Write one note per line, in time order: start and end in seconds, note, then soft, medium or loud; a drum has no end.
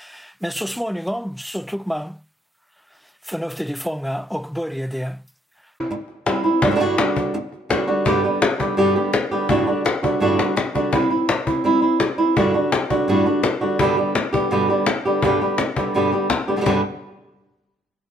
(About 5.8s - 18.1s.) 5.80 5.90 E4 soft
5.91 muted nylon-string guitar stroke medium
5.91 cajon slap soft
6.08 cajon slap soft
6.26 6.44 G3 medium
6.26 6.44 C4 medium
6.26 6.43 E4 medium
6.26 cajon slap medium
6.44 6.63 C4 soft
6.44 6.62 E4 medium
6.62 6.79 G2 medium
6.62 6.69 A2 medium
6.62 6.70 D3 medium
6.62 6.70 G3 medium
6.62 6.71 D4 medium
6.62 6.71 F#4 medium
6.62 cajon bass loud
6.71 6.74 A2 medium
6.71 6.75 D3 medium
6.71 6.75 G3 medium
6.71 6.75 D4 soft
6.71 6.75 F#4 soft
6.75 6.79 A2 medium
6.75 6.79 D3 medium
6.75 6.79 G3 medium
6.75 6.80 D4 medium
6.75 6.80 F#4 medium
6.80 6.98 G2 medium
6.80 6.98 A2 medium
6.80 6.98 D3 medium
6.80 6.98 G3 medium
6.80 6.98 D4 medium
6.80 6.97 F#4 medium
6.80 cajon slap soft
6.98 7.33 D3 soft
6.98 7.33 G3 soft
6.98 7.34 D4 soft
6.98 7.34 F#4 medium
6.98 cajon slap loud
7.16 cajon bass medium
7.34 muted nylon-string guitar stroke medium
7.34 cajon slap soft
7.52 cajon slap soft
7.69 7.87 D3 medium
7.69 7.87 G3 medium
7.69 7.87 D4 medium
7.69 7.86 F#4 medium
7.69 cajon bass medium
7.69 cajon slap loud
7.88 8.05 D3 soft
7.88 8.05 G3 medium
7.88 8.05 D4 medium
7.88 8.05 F#4 medium
8.05 8.23 G2 medium
8.05 8.23 B2 medium
8.05 8.24 D3 medium
8.05 8.24 G3 medium
8.05 8.23 B3 medium
8.05 8.23 G4 medium
8.05 cajon bass medium
8.24 8.41 D3 medium
8.24 8.41 G3 soft
8.24 8.41 B3 medium
8.24 8.41 G4 soft
8.42 muted nylon-string guitar stroke medium
8.42 cajon slap loud
8.59 8.77 D3 soft
8.59 8.77 G3 soft
8.59 8.77 B3 medium
8.59 8.77 G4 medium
8.59 cajon bass medium
8.77 8.95 G2 medium
8.77 8.95 B2 medium
8.77 8.95 D3 medium
8.77 8.95 G3 medium
8.77 8.95 B3 medium
8.77 8.94 G4 medium
8.96 9.12 D3 soft
8.96 9.12 G3 soft
8.96 9.13 B3 medium
8.96 9.13 G4 medium
9.13 muted nylon-string guitar stroke medium
9.13 cajon slap loud
9.31 9.49 D3 soft
9.31 9.49 G3 medium
9.31 9.49 B3 medium
9.31 9.49 G4 medium
9.49 9.67 G2 medium
9.49 9.67 A2 medium
9.49 9.67 D3 medium
9.49 9.67 G3 medium
9.49 9.66 D4 medium
9.49 9.66 F#4 medium
9.49 cajon bass medium
9.67 9.84 D3 soft
9.67 9.84 G3 soft
9.67 9.84 D4 soft
9.67 9.84 F#4 medium
9.67 cajon slap soft
9.85 muted nylon-string guitar stroke medium
9.85 cajon slap loud
10.03 10.20 D3 soft
10.03 10.20 G3 soft
10.03 10.21 D4 soft
10.03 10.21 F#4 medium
10.03 cajon bass medium
10.20 10.38 G2 medium
10.20 10.38 A2 medium
10.20 10.39 D3 medium
10.20 10.39 G3 medium
10.20 10.38 D4 medium
10.20 10.37 F#4 loud
10.20 cajon slap soft
10.39 10.55 D3 soft
10.39 10.56 G3 soft
10.39 10.56 D4 soft
10.39 10.56 F#4 medium
10.39 cajon slap medium
10.56 muted nylon-string guitar stroke medium
10.56 cajon slap loud
10.75 10.93 D3 medium
10.75 10.91 G3 medium
10.75 10.93 D4 medium
10.75 10.92 F#4 medium
10.75 cajon bass medium
10.92 11.10 G3 medium
10.92 11.11 C4 medium
10.92 11.09 E4 medium
10.92 cajon bass medium
11.10 11.28 C4 soft
11.10 11.28 E4 medium
11.29 muted nylon-string guitar stroke medium
11.29 cajon slap loud
11.47 11.64 C4 soft
11.47 11.64 E4 soft
11.47 cajon bass medium
11.64 11.82 G3 medium
11.64 11.82 C4 medium
11.64 11.81 E4 medium
11.64 cajon slap soft
11.82 11.99 C4 soft
11.82 11.99 E4 medium
12.00 muted nylon-string guitar stroke medium
12.00 cajon slap medium
12.18 12.36 C4 soft
12.18 12.35 E4 medium
12.36 12.54 G2 medium
12.36 12.54 A2 medium
12.36 12.54 D3 medium
12.36 12.54 G3 medium
12.36 12.54 D4 medium
12.36 12.53 F#4 medium
12.36 cajon bass medium
12.54 12.72 D3 soft
12.54 12.72 G3 soft
12.54 12.72 D4 medium
12.54 12.71 F#4 medium
12.72 muted nylon-string guitar stroke medium
12.72 cajon slap loud
12.90 13.08 D3 soft
12.90 13.08 G3 soft
12.90 13.08 D4 medium
12.90 13.07 F#4 medium
12.90 cajon bass medium
13.08 13.25 G2 medium
13.08 13.25 A2 medium
13.08 13.26 D3 medium
13.08 13.26 G3 medium
13.08 13.25 D4 loud
13.08 13.25 F#4 medium
13.08 cajon slap soft
13.26 13.42 D3 soft
13.26 13.42 G3 soft
13.26 13.43 D4 medium
13.26 13.43 F#4 medium
13.43 muted nylon-string guitar stroke medium
13.43 cajon slap loud
13.61 13.78 D3 medium
13.61 13.79 G3 medium
13.61 13.79 D4 medium
13.61 13.79 F#4 medium
13.79 13.97 G2 medium
13.79 13.97 B2 medium
13.79 13.97 D3 medium
13.79 13.97 G3 medium
13.79 13.97 B3 medium
13.79 13.96 G4 medium
13.79 cajon bass medium
13.97 14.15 D3 soft
13.97 14.15 G3 soft
13.97 14.15 B3 soft
13.97 14.14 G4 medium
14.15 muted nylon-string guitar stroke medium
14.15 cajon slap loud
14.33 14.50 D3 soft
14.33 14.51 G3 medium
14.33 14.51 B3 medium
14.33 14.50 G4 medium
14.33 cajon bass medium
14.51 14.68 G2 medium
14.51 14.68 B2 medium
14.51 14.68 D3 medium
14.51 14.69 G3 medium
14.51 14.69 B3 loud
14.51 14.68 G4 medium
14.69 14.86 D3 soft
14.69 14.86 G3 medium
14.69 14.86 B3 medium
14.69 14.86 G4 medium
14.69 cajon slap soft
14.86 muted nylon-string guitar stroke medium
14.86 cajon slap medium
15.05 15.23 D3 soft
15.05 15.23 G3 medium
15.05 15.23 B3 medium
15.05 15.22 G4 medium
15.22 15.40 G2 medium
15.22 15.40 B2 medium
15.22 15.41 D3 medium
15.22 15.41 G3 medium
15.22 15.41 B3 medium
15.22 15.40 G4 medium
15.22 cajon bass medium
15.41 15.59 D3 soft
15.41 15.59 G3 soft
15.41 15.58 B3 medium
15.41 15.58 G4 medium
15.41 cajon slap soft
15.58 muted nylon-string guitar stroke medium
15.58 cajon slap loud
15.76 15.94 D3 soft
15.76 15.94 G3 soft
15.76 15.94 B3 soft
15.76 15.94 G4 medium
15.76 cajon bass medium
15.94 16.11 G2 medium
15.94 16.12 B2 medium
15.94 16.12 D3 medium
15.94 16.12 G3 medium
15.94 16.12 B3 medium
15.94 16.11 G4 medium
16.12 16.29 D3 soft
16.12 16.29 G3 soft
16.12 16.29 B3 medium
16.12 16.29 G4 medium
16.12 cajon slap soft
16.30 muted nylon-string guitar stroke medium
16.30 cajon bass medium
16.30 cajon slap loud
16.48 16.55 D3 soft
16.48 16.56 G3 medium
16.48 16.56 B3 medium
16.48 16.57 G4 medium
16.56 16.60 B2 soft
16.56 16.60 D3 medium
16.56 16.60 G3 medium
16.56 16.60 B3 medium
16.56 16.61 G4 medium
16.61 16.65 B2 medium
16.61 16.65 D3 medium
16.61 16.65 G3 medium
16.61 16.65 B3 medium
16.61 16.65 G4 medium
16.66 16.80 G2 medium
16.66 16.80 B2 medium
16.66 16.80 D3 medium
16.66 16.80 G3 medium
16.66 16.80 B3 medium
16.66 16.80 G4 medium
16.66 cajon bass medium